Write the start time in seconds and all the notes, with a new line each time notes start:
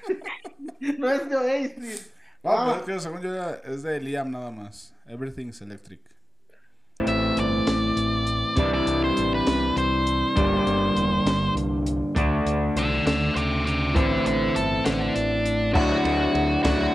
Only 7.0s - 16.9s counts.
Already playing: A2 E3 A3 C4 E4
7.06 A1 E5, closed hi-hat
7.37 G1 D5, closed hi-hat
7.67 A1, snare, closed hi-hat
7.96 A1, closed hi-hat
8.27 closed hi-hat
8.56 C2 C3 E3 G3 D4 E4, kick, closed hi-hat
8.74 D5
8.87 C2, closed hi-hat
9.04 C5
9.17 A1, closed hi-hat
9.35 B4
9.47 C2, snare, closed hi-hat
9.76 C2 C5, closed hi-hat
10.07 closed hi-hat
10.36 G1 G2 D3 G3 A#3 D4 G4, kick, closed hi-hat
10.66 G1, closed hi-hat
10.95 E1, closed hi-hat
11.25 G1, snare, closed hi-hat
11.55 C2, closed hi-hat
11.87 closed hi-hat
12.15 D2 D3 A3 D4 F#4, kick, closed hi-hat
12.46 D2, closed hi-hat
12.75 C2 D5 F#5, closed hi-hat
13.06 D2 D5 F#5, snare, closed hi-hat
13.35 D2 C5 E5, closed hi-hat
13.65 C5 E5, closed hi-hat
13.94 A1 A2 E3 A3 C4 E4 A4 D5, kick, closed hi-hat
14.26 A1 A4 D5, closed hi-hat
14.56 G1 A4, closed hi-hat
14.85 A1 D4, snare, closed hi-hat
15.16 A1, closed hi-hat
15.46 closed hi-hat
15.73 D2 D3 F#3 A3 D4 E4 F#4, kick, crash
16.03 D2 A3 D4 E4, ride
16.34 D2, ride
16.63 D2 D3 F#3 A3 D4 E4 F#4, kick, snare, ride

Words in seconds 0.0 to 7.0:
no es de Oasis. No, Ah. pero es que según yo era- es de Liam nada más. Everything's electric.